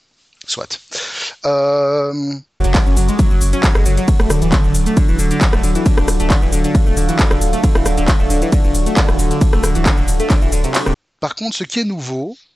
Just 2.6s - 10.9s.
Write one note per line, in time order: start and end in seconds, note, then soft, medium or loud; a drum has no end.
2.60 2.74 F#1 medium
2.60 10.94 F#3 medium
2.60 4.08 C#4 medium
2.60 10.94 F#4 medium
2.60 10.94 A4 medium
2.60 4.08 F#5 medium
2.64 2.69 F#3 loud
2.64 closed hi-hat medium
2.64 shaker soft
2.75 kick loud
2.75 clap loud
2.75 closed hi-hat medium
2.75 ride medium
2.75 shaker soft
2.86 2.96 F#1 medium
2.86 2.91 C#4 medium
2.86 shaker soft
2.97 3.08 F#1 loud
2.97 3.02 F#3 medium
2.97 open hi-hat loud
2.97 shaker medium
3.09 3.13 G#3 medium
3.09 closed hi-hat medium
3.09 shaker soft
3.19 3.24 F#3 medium
3.19 kick loud
3.19 closed hi-hat medium
3.19 ride medium
3.19 shaker soft
3.31 3.41 F#1 medium
3.31 3.35 F#3 loud
3.31 shaker soft
3.41 3.53 F#1 loud
3.41 open hi-hat loud
3.41 shaker medium
3.53 3.58 C#4 medium
3.53 closed hi-hat medium
3.53 shaker soft
3.63 3.69 F#3 medium
3.63 kick loud
3.63 clap loud
3.63 closed hi-hat medium
3.63 ride medium
3.63 shaker soft
3.75 3.85 F#1 medium
3.75 3.80 G#3 medium
3.75 cross-stick loud
3.75 shaker soft
3.86 3.97 F#1 loud
3.86 3.91 F#3 medium
3.86 open hi-hat loud
3.86 shaker medium
3.97 4.02 F#3 loud
3.97 closed hi-hat medium
3.97 shaker soft
4.08 10.94 D4 medium
4.08 kick loud
4.08 closed hi-hat medium
4.08 ride medium
4.08 shaker soft
4.20 4.29 D1 medium
4.20 4.24 A3 medium
4.20 cross-stick loud
4.20 shaker soft
4.30 4.41 D1 loud
4.30 4.35 D3 medium
4.30 cross-stick loud
4.30 open hi-hat loud
4.30 shaker medium
4.42 4.52 D1 medium
4.42 4.46 E3 medium
4.42 closed hi-hat medium
4.42 shaker soft
4.52 4.58 D3 medium
4.52 kick loud
4.52 clap loud
4.52 closed hi-hat medium
4.52 ride medium
4.52 shaker soft
4.58 10.94 F5 medium
4.64 4.74 D1 medium
4.64 4.69 D3 loud
4.64 shaker soft
4.75 4.86 D1 loud
4.75 open hi-hat loud
4.75 shaker medium
4.86 4.91 A3 medium
4.86 closed hi-hat medium
4.86 shaker soft
4.97 5.02 D3 medium
4.97 kick loud
4.97 closed hi-hat medium
4.97 ride medium
4.97 shaker soft
5.08 5.19 D1 medium
5.08 5.13 E3 medium
5.08 shaker soft
5.19 5.31 D1 loud
5.19 5.24 D3 medium
5.19 open hi-hat loud
5.19 shaker medium
5.31 5.35 D3 loud
5.31 closed hi-hat medium
5.31 shaker soft
5.41 kick loud
5.41 clap loud
5.41 closed hi-hat medium
5.41 ride medium
5.41 shaker soft
5.53 5.63 D1 medium
5.53 5.58 A3 medium
5.53 cross-stick loud
5.53 shaker soft
5.63 5.75 D1 loud
5.63 5.69 D3 medium
5.63 open hi-hat loud
5.63 shaker medium
5.75 5.80 E3 medium
5.75 closed hi-hat medium
5.75 shaker soft
5.86 5.91 D3 medium
5.86 kick loud
5.86 closed hi-hat medium
5.86 ride medium
5.86 shaker soft
5.97 6.07 D1 medium
5.97 6.02 D3 loud
5.97 cross-stick loud
5.97 shaker soft
6.08 6.19 D1 loud
6.08 cross-stick loud
6.08 open hi-hat loud
6.08 shaker medium
6.20 6.30 D1 medium
6.20 6.24 A3 medium
6.20 closed hi-hat medium
6.20 shaker soft
6.30 6.35 D3 medium
6.30 kick loud
6.30 clap loud
6.30 closed hi-hat medium
6.30 ride medium
6.30 shaker soft
6.42 6.52 D1 medium
6.42 6.46 E3 medium
6.42 shaker soft
6.52 6.64 D1 loud
6.52 6.57 D3 medium
6.52 open hi-hat loud
6.52 shaker medium
6.64 6.69 D3 loud
6.64 closed hi-hat medium
6.64 shaker soft
6.75 kick loud
6.75 closed hi-hat medium
6.75 ride medium
6.75 shaker soft
6.86 6.96 D1 medium
6.86 6.91 A3 medium
6.86 shaker soft
6.97 7.08 D1 loud
6.97 7.02 D3 medium
6.97 open hi-hat loud
6.97 shaker medium
7.09 7.13 E3 medium
7.09 closed hi-hat medium
7.09 shaker soft
7.19 7.24 D3 medium
7.19 kick loud
7.19 clap loud
7.19 closed hi-hat medium
7.19 ride medium
7.19 shaker soft
7.31 7.41 D1 medium
7.31 7.35 D3 loud
7.31 cross-stick loud
7.31 shaker soft
7.41 7.53 D1 loud
7.41 open hi-hat loud
7.41 shaker medium
7.53 7.58 A3 medium
7.53 closed hi-hat medium
7.53 shaker soft
7.64 7.69 D3 medium
7.64 kick loud
7.64 closed hi-hat medium
7.64 ride medium
7.64 shaker soft
7.75 7.85 D1 medium
7.75 7.80 E3 medium
7.75 cross-stick loud
7.75 shaker soft
7.86 7.97 D1 loud
7.86 7.91 D3 medium
7.86 cross-stick medium
7.86 open hi-hat loud
7.86 shaker medium
7.97 8.08 D1 medium
7.97 8.02 D3 loud
7.97 closed hi-hat medium
7.97 shaker soft
8.08 kick loud
8.08 clap loud
8.08 closed hi-hat medium
8.08 ride medium
8.08 shaker soft
8.20 8.30 D1 medium
8.20 8.24 A3 medium
8.20 shaker soft
8.30 8.42 D1 loud
8.30 8.35 D3 medium
8.30 open hi-hat loud
8.30 shaker medium
8.42 8.46 E3 medium
8.42 closed hi-hat medium
8.42 shaker soft
8.52 8.57 D3 medium
8.52 kick loud
8.52 closed hi-hat medium
8.52 ride medium
8.52 shaker soft
8.64 8.74 D1 medium
8.64 8.69 D3 loud
8.64 shaker soft
8.75 8.86 D1 loud
8.75 open hi-hat loud
8.75 shaker medium
8.86 8.91 A3 medium
8.86 closed hi-hat medium
8.86 shaker soft
8.97 9.02 D3 medium
8.97 kick loud
8.97 clap loud
8.97 closed hi-hat medium
8.97 ride medium
8.97 shaker soft
9.09 9.18 D1 medium
9.09 9.13 E3 medium
9.09 cross-stick medium
9.09 shaker soft
9.19 9.31 D1 loud
9.19 9.24 D3 medium
9.19 open hi-hat loud
9.19 shaker medium
9.31 9.35 D3 loud
9.31 closed hi-hat medium
9.31 shaker soft
9.41 kick loud
9.41 closed hi-hat medium
9.41 ride medium
9.41 shaker soft
9.53 9.63 D1 medium
9.53 9.58 A3 medium
9.53 cross-stick medium
9.53 shaker soft
9.63 9.75 D1 loud
9.63 9.69 D3 medium
9.63 cross-stick loud
9.63 open hi-hat loud
9.63 shaker medium
9.75 9.86 D1 medium
9.75 9.80 E3 medium
9.75 closed hi-hat medium
9.75 shaker soft
9.86 9.91 D3 medium
9.86 kick loud
9.86 clap loud
9.86 closed hi-hat medium
9.86 ride medium
9.86 shaker soft
9.97 10.07 D1 medium
9.97 10.02 D3 loud
9.97 shaker soft
10.08 10.19 D1 loud
10.08 open hi-hat loud
10.08 shaker medium
10.20 10.24 A3 medium
10.20 closed hi-hat medium
10.20 shaker soft
10.30 10.35 D3 medium
10.30 kick loud
10.30 clap medium
10.30 closed hi-hat medium
10.30 ride medium
10.30 shaker soft
10.42 10.52 D1 medium
10.42 10.46 E3 medium
10.42 shaker soft
10.52 10.64 D1 loud
10.52 10.60 D3 medium
10.52 open hi-hat loud
10.52 shaker medium
10.64 10.69 C3 medium
10.64 closed hi-hat medium
10.64 shaker soft
10.75 clap loud
10.75 closed hi-hat medium
10.75 ride medium
10.75 shaker soft
10.86 10.94 D1 medium
10.86 10.91 C3 medium
10.86 cross-stick medium
10.86 shaker soft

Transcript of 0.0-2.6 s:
Soit. Euh,